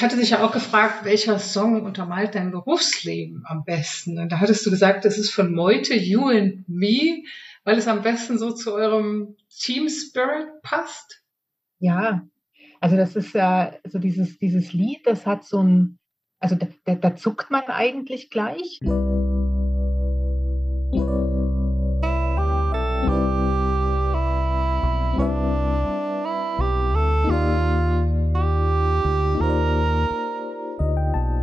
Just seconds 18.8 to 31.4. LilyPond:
<<
  \new Staff \with { instrumentName = "Tenor saxophone" } { \time 6/8 \key c \major \tempo 4. = 57 r2. | r4. e'8 g'8 a'8 | g'4. e'4. | d'4. e'8 g'8 a'8 |
f'4 r8 g'4. | bes'2 r4 | }
  \new Staff \with { instrumentName = "FM electric piano" } { \time 6/8 \key c \major << { r2. | r2 g''8 e''8 | r2. | r2. |
r2. | r2 ees''16 g''16 a''8 | } \\ { <c g e' b' d''>2. | <g c' e' b' des'' d''>2. | <g c' ees' e' b' d''>2. | <g c' e' b' e''>2. |
<bes ees' f' g' d''>2. | <bes ees' f' g' c'' d''>2. | } >> }
  \new Staff \with { instrumentName = "Fingered electric bass" } { \clef bass \time 6/8 \key c \major c,2. | c,2 d,8 b,,8 | c,2~ c,8 b,,8 | c,4 r4 b,,8 d,8 |
ees,2~ ees,8 d,8 | ees,4 r4 d,8 b,,8 | }
>>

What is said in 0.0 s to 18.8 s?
hatte dich ja auch gefragt, welcher Song untermalt dein Berufsleben am besten? Und da hattest du gesagt, das ist von Meute, You and Me, weil es am besten so zu eurem Team Spirit passt? Ja, also das ist ja, also dieses, dieses Lied, das hat so ein, also da, da, da zuckt man eigentlich gleich